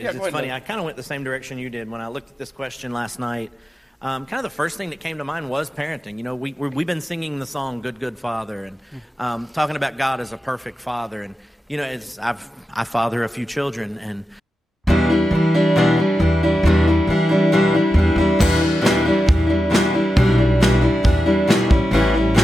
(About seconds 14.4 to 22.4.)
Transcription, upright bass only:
14.87 15.23 E2 medium
15.31 16.01 E3 medium
16.20 16.55 E2 medium
16.63 16.99 E2 medium
17.07 17.78 E3 medium
17.94 18.13 E2 medium
18.16 18.34 E2 medium
18.40 19.10 E2 medium
19.28 19.99 E2 medium
20.16 20.87 B1 loud
21.04 21.57 E2 medium
21.71 21.79 A1 medium
21.91 22.43 A1 medium

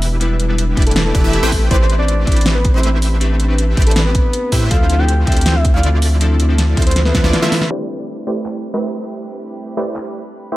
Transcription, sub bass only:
0.00 0.75 E1 loud
0.77 1.13 E1 loud
1.15 1.22 E1 loud
1.24 1.41 E1 loud
1.43 1.69 A1 loud
1.71 2.25 A1 loud
2.27 2.72 A1 medium
2.74 3.75 A1 loud
3.77 4.20 A1 medium
4.52 4.69 A2 loud
4.71 5.25 D2 loud
5.27 5.72 D2 medium
5.74 6.75 D2 loud
6.77 7.13 D2 medium
7.15 7.22 D2 loud
7.24 7.33 D2 loud

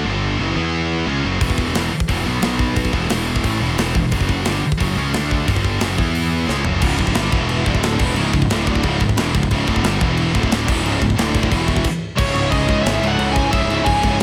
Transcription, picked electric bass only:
0.05 0.37 G1 medium
0.39 0.55 F#1 medium
0.57 1.04 E2 medium
1.07 1.23 C#2 medium
1.25 1.40 F#1 medium
1.41 1.72 E1 medium
1.76 1.91 E1 medium
1.93 muted picked electric bass stroke soft
2.09 2.24 E1 medium
2.25 2.41 B1 medium
2.42 2.90 B1 medium
2.93 3.09 E1 medium
3.10 3.42 E1 medium
3.44 3.60 A1 medium
3.61 3.77 E1 medium
3.78 3.94 E1 medium
3.95 4.11 E1 medium
4.12 4.44 F#1 medium
4.46 4.62 G1 medium
4.65 muted picked electric bass stroke soft
4.80 4.96 F#1 medium
4.96 5.12 C#2 medium
5.14 5.45 D2 loud
5.48 5.79 G1 medium
5.81 5.97 F#1 medium
5.99 6.45 E2 medium
6.48 6.64 C#2 medium
6.65 6.81 F#1 medium
6.82 6.98 C#1 medium
6.99 7.14 D1 medium
7.15 7.31 G1 loud
7.32 7.64 E1 loud
7.66 7.97 D1 medium
8.00 8.15 E1 loud
8.17 8.33 C#1 medium
8.33 8.49 C#1 medium
8.49 8.81 D1 loud
8.84 8.99 C#1 medium
9.00 9.15 C#1 medium
9.16 9.32 E1 loud
9.34 9.50 C#1 medium
9.51 9.66 C#1 loud
9.68 9.83 D1 loud
9.83 9.99 G1 loud
10.01 10.32 E1 medium
10.35 10.66 D1 medium
10.69 10.83 E1 loud
10.83 11.00 C#1 loud
11.02 11.17 C#1 medium
11.17 11.49 D1 medium
11.51 11.83 E1 medium
12.18 12.32 C#1 medium
12.35 12.49 C#1 loud
12.52 12.66 C#2 loud
12.68 12.82 C#2 medium
12.86 12.99 G#1 medium
13.01 13.15 C#1 medium
13.19 13.45 C#2 medium
13.53 13.66 C#1 medium
13.69 13.82 C#1 medium
13.86 14.00 C#1 medium
14.03 14.16 C#1 medium

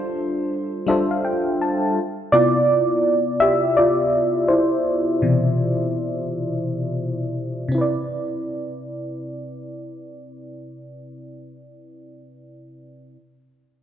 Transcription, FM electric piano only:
0.00 0.87 G3 medium
0.00 0.88 D4 medium
0.00 0.88 F4 medium
0.00 0.89 A4 medium
0.00 0.90 C5 loud
0.87 1.86 G3 medium
0.87 1.86 D4 medium
0.87 1.86 F4 medium
0.87 1.87 A4 medium
0.87 1.87 C5 medium
0.87 1.09 E5 medium
1.11 1.23 F5 medium
1.25 1.58 G5 medium
1.61 1.94 A5 medium
2.32 2.84 C3 soft
2.32 2.84 B3 medium
2.32 2.84 E4 soft
2.32 3.37 F4 medium
2.32 3.44 D5 medium
3.40 3.56 G4 medium
3.40 3.54 E5 loud
3.77 4.46 F4 medium
3.77 4.51 D5 medium
4.48 6.98 E4 medium
4.48 6.97 C5 medium
5.22 6.26 B2 medium
5.22 6.26 C3 medium
5.22 6.26 E3 soft
7.68 12.06 C3 medium
7.68 12.08 C4 medium
7.75 12.09 E4 medium
7.75 12.11 B4 medium
7.81 12.13 D5 medium

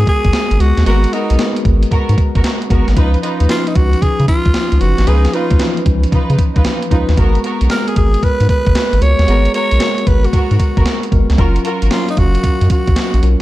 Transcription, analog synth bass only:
0.25 0.31 G#1 medium
0.51 0.58 G#1 medium
0.60 0.73 C#2 medium
0.78 0.84 D#2 loud
0.86 1.06 G#1 loud
1.31 1.37 B1 medium
1.65 1.85 G#1 medium
1.91 1.98 G#2 soft
2.09 2.16 G#2 loud
2.36 2.42 G#1 medium
2.71 2.84 G#1 medium
2.88 2.95 G#1 medium
2.97 3.16 C#2 medium
3.41 3.47 D#2 medium
3.76 3.95 C#2 loud
4.02 4.09 C#3 soft
4.20 4.26 C#3 loud
4.46 4.52 C#2 medium
4.72 4.79 C#2 medium
4.81 4.94 F#1 medium
4.99 5.05 G#1 medium
5.08 5.27 C#2 loud
5.51 5.58 D#2 medium
5.86 6.06 C#2 loud
6.13 6.20 C#3 soft
6.30 6.37 C#3 medium
6.56 6.63 C#2 medium
6.91 7.05 C#2 medium
7.09 7.16 D#2 medium
7.18 7.37 G#1 loud
7.61 7.68 B1 medium
7.97 8.16 G#1 loud
8.23 8.30 G#2 soft
8.41 8.47 G#2 loud
8.67 8.74 G#1 medium
8.93 9.00 G#1 medium
9.02 9.15 C#2 medium
9.19 9.26 D#2 loud
9.28 9.48 G#1 loud
9.72 9.79 B1 loud
10.07 10.27 G#1 medium
10.33 10.40 G#2 soft
10.51 10.58 G#2 medium
10.77 10.84 G#1 medium
11.12 11.25 G#1 medium
11.30 11.37 C#2 medium
11.39 11.58 F#1 loud
11.83 11.89 G#1 medium
12.17 12.37 F#1 medium
12.44 12.51 F#2 soft
12.62 12.68 F#2 loud
12.88 12.94 A#1 medium
13.14 13.21 A#1 medium
13.23 13.36 B1 medium

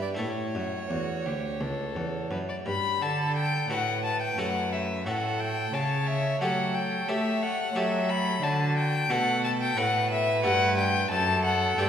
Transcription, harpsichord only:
0.00 0.16 G2 soft
0.00 0.14 E4 soft
0.00 0.15 D5 soft
0.15 2.95 A3 soft
0.15 2.96 E4 soft
0.15 2.97 A4 soft
0.19 0.51 A2 soft
0.55 0.87 F#2 soft
0.91 1.22 E2 soft
1.26 1.58 D2 soft
1.61 1.92 C#2 soft
1.96 2.28 E2 soft
2.31 2.63 F#2 soft
2.66 2.98 G2 soft
3.02 3.66 D3 soft
3.70 4.35 A2 medium
3.70 4.19 A3 soft
3.70 4.20 F#4 soft
3.70 4.20 A4 soft
4.38 5.02 F#2 medium
4.38 4.88 A3 soft
4.38 4.88 F#4 soft
4.38 4.88 A4 medium
5.06 5.70 A2 soft
5.06 5.55 A3 soft
5.06 5.55 F#4 soft
5.06 5.56 A4 soft
5.74 6.37 C#3 soft
6.41 7.05 F#3 medium
6.41 6.90 A3 soft
6.41 6.90 G4 soft
6.41 6.91 A4 medium
7.08 7.57 A3 medium
7.08 7.58 G4 soft
7.08 7.58 A4 soft
7.76 8.39 F#3 medium
7.76 8.24 A3 soft
7.76 8.25 G4 soft
7.76 8.25 A4 soft
8.42 9.07 D3 medium
9.10 9.73 B2 medium
9.10 9.58 A3 medium
9.10 9.59 F#4 soft
9.10 9.59 A4 medium
9.77 10.40 A2 medium
9.77 10.25 A3 medium
9.77 10.26 F#4 medium
9.77 10.26 A4 medium
10.43 11.07 G2 medium
10.43 10.92 A3 soft
10.43 10.92 F#4 soft
10.43 10.93 A4 soft
11.12 11.75 F#2 medium
11.78 11.89 G2 medium
11.78 11.89 A3 medium
11.78 11.89 A4 medium
11.78 11.89 D5 medium

